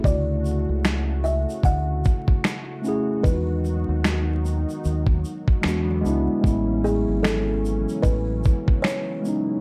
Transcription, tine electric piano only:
0.03 C#3 A3
0.07 E4 F#4
2.82 A3 C#4
2.86 E4 G#4
3.21 G#3 B3
3.26 D#4 F4
3.34 F#4
5.62 G#3 B3
5.66 D4 F#4
6.01 G#3 B3
6.06 D4 E4
6.41 G#3 B3
6.46 C#4 E4
9.22 G#3 B3
9.26 C#4 D#4

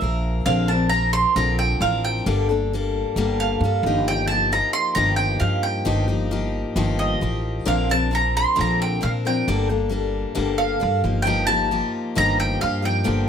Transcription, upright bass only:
0.02 A#1
0.46 A#1
1.36 A#1
1.80 A1
2.26 G1
3.16 G1
3.61 G2
3.83 G1
4.96 G1
5.41 G2
5.86 G1
6.76 G1
7.22 A1
7.67 A#1
8.59 A#1
9.04 A#2
9.48 G1
10.37 G1
10.83 G2
11.04 G1
12.17 G1
12.63 G2
13.07 G1

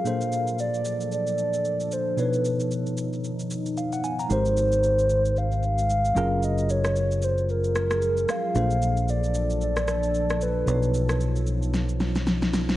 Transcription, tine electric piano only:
0.04 A#2 A#3 D4 A4 C5
2.17 B2 B3 D#4 B4 C#5
3.78 F5
3.93 F#5
4.04 G#5
4.19 A#5
4.29 G#3 D#4 G4 A#4 C5
6.15 F#3 C#4 F4 G#4 A#4
8.54 A#2 A#3 D4 A4 C5
10.66 B2 B3 D4 B4 C#5
10.74 D#4

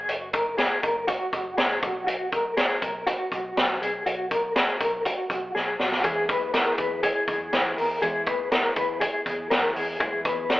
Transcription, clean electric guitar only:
0.08 F#4
0.33 A#4
0.58 G#4
0.82 A#4
1.07 F#4
1.58 G#4
1.82 F#4
2.07 F#4
2.32 A#4
2.57 G#4
2.82 A#4
3.07 F#4
3.81 G#4
4.06 F#4
4.31 A#4
4.56 G#4
4.81 A#4
5.05 F#4
5.55 G#4
5.80 F#4
6.04 G#4
6.29 B4
6.54 A#4
6.78 B4
7.03 G#4
7.77 A#4
8.02 G#4
8.27 B4
8.52 A#4
8.76 B4
9.00 G#4
9.50 A#4
9.75 G#4
10.00 G#4
10.25 B4
10.50 A#4

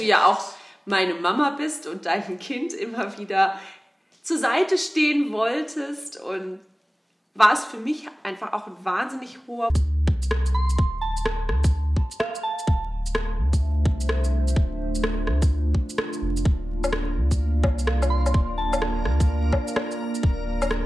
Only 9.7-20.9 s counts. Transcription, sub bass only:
Already playing: D2
10.08 C2
10.78 D1
11.49 D2
12.67 D1
13.38 D2
13.85 C2
14.56 D1
15.27 D2
16.22 F1
16.45 D1
17.16 D2
17.63 C2
18.34 D1
19.05 D2
20.23 D1

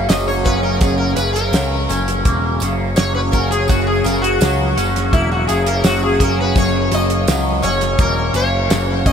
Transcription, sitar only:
0.09 D#5
0.28 C#5
0.44 B4
0.63 A#4
0.82 G#4
0.98 A#4
1.16 B4
1.33 A#4
2.96 C#5
3.15 B4
3.32 A#4
3.51 G#4
3.69 F#4
3.87 G#4
4.04 A#4
4.22 F#4
5.13 E4
5.32 F#4
5.47 G#4
5.67 A#4
5.86 F#4
6.03 G#4
6.22 A#4
6.40 B4
6.58 C#5
6.94 D#5
7.63 C#5
8.01 A#4
8.36 C#5
9.06 D#5

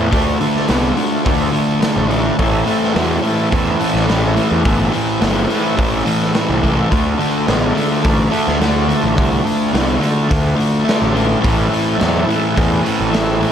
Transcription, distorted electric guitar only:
0.11 D3 A3
0.41 D3 A3
0.68 D3 B3
0.96 D3 A3
1.25 D3 A3
1.52 D3 A3
1.80 D3 A3
2.09 D3 A3
2.39 A2 E3
2.66 A2 E3
2.95 A2 F#3
3.22 A2 E3
3.51 A2 E3
3.80 A2 E3
4.08 A2 E3
4.36 A2 E3
4.65 A2 E3
4.91 A2 E3
5.21 A2 F#3
5.48 A2 E3
5.76 A2 E3
6.05 A2 E3
6.34 A2 E3
6.62 A2 E3
6.90 D3 A3
7.18 D3 A3
7.47 D3 B3
7.75 D3 A3
8.02 D3 A3
8.31 D3 A3
8.61 D3 A3
8.88 D3 A3
9.16 D3 A3
9.44 D3 A3
9.73 D3 B3
10.00 D3 A3
10.29 D3 A3
10.55 D3 A3
10.85 D3 A3
11.13 D3 A3
11.41 A2 E3
11.69 A2 E3
11.97 A2 F#3
12.27 A2 E3
12.55 A2 E3
12.83 A2 E3
13.10 A2 E3
13.40 A2 E3

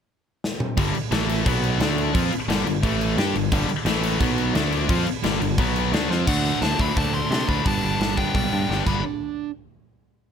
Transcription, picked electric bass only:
0.77 G1
0.95 muted picked electric bass stroke
1.11 A1
1.46 B1
1.80 D2
2.15 F2
2.48 G1
2.66 G1
2.83 A1
3.17 G2
3.34 G1
3.52 G1
3.85 A1
4.20 B1
4.54 D2
4.90 F2
5.25 G1
5.41 G1
5.58 B1
5.92 D2
6.10 F2
6.28 D2
6.62 D2
6.79 D2
6.97 D2
7.31 C3
7.49 D2
7.66 G1
7.83 G1
7.99 G1
8.34 B1
8.53 G2
8.69 G1
8.86 G1

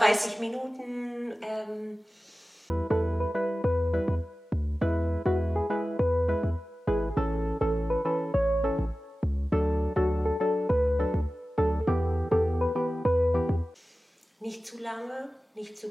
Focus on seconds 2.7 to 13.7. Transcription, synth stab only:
Already playing: G3 E4 B4
2.90 G3 E4 B4
3.34 G3 E4 B4
3.93 G3 E4 B4
4.81 G#3 E4 B4
5.26 G#3 E4 B4
5.70 G#3 E4 B4
6.28 G#3 E4 B4
6.87 G#3 E4 B4
7.17 E3 C#4 A4
7.61 E3 C#4 A4
8.05 E3 C#4 A4
8.64 E3 C#4 A4
9.52 F#3 D4 A4
9.96 F#3 D4 A4
10.40 F#3 D4 A4
10.99 F#3 D4 A4
11.58 F#3 D4 A4
11.87 E3 B3 G4
12.31 E3 B3 G4
12.75 E3 B3 G4
13.34 E3 B3 G4

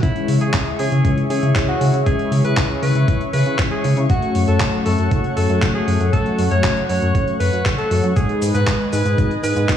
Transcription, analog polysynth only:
0.03 E3
1.30 E3 G#3 C#4 E4
1.56 E3 G#3 C#4 E4
2.07 E3 G#3 C#4 E4
3.34 E3 G#3 C#4 E4
3.59 E3 G#3 C#4 E4
4.10 A3
5.37 F#3 A3 C#4 F#4
5.62 F#3 A3 C#4 F#4
6.13 F#3 A3 C#4 F#4
7.79 F#3 A3 C#4 F#4
7.91 F#3 A3 C#4 F#4
8.16 G#3 B3 G#4
9.44 G#3 B3 D#4 G#4
9.69 G#3 B3 D#4 G#4

